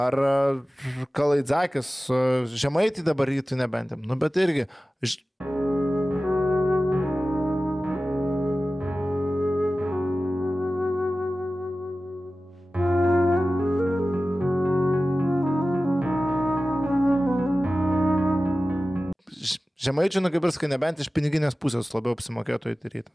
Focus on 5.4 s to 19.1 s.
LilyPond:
<<
  \new Staff \with { instrumentName = "Alto flute" } { \time 4/4 \key fis \major \tempo 4 = 73 gis'4 fis'4 dis'4 gis'4 | gis'4 fis'2~ fis'8 r8 | eis'8. fis'16 gis'16 ais'16 gis'8 fis'4 eis'16 dis'16 eis'16 cis'16 | dis'4 cis'8 b16 cis'16 dis'4. r8 | }
  \new Staff \with { instrumentName = "Harp" } { \time 4/4 \key fis \major << { <cis, fis b cis' dis'>4 <cis, fis b cis' dis'>4 <cis, fis b cis' dis'>4 <cis, fis b cis' dis'>4 | <fis, gis ais cis' fis'>4 <fis, gis ais cis' fis'>2.~ | <fis, gis ais cis' fis'>1~ | <fis, gis ais cis' fis'>1 | } \\ { r1 | r1 | \tuplet 3/2 { fis,8 ais8 cis'8 fis8 ais8 fis8 cis8 ais8 cis'8 fis8 ais8 fis8 } | \tuplet 3/2 { b,,8 b8 cis'8 fis8 b8 fis8 fis,8 b8 cis'8 fis8 b8 fis8 } | } >> }
>>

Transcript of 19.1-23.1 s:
žemaičių, nu kaip ir sakai, nebent iš piniginės pusės labiau apsimokėtų į rytą.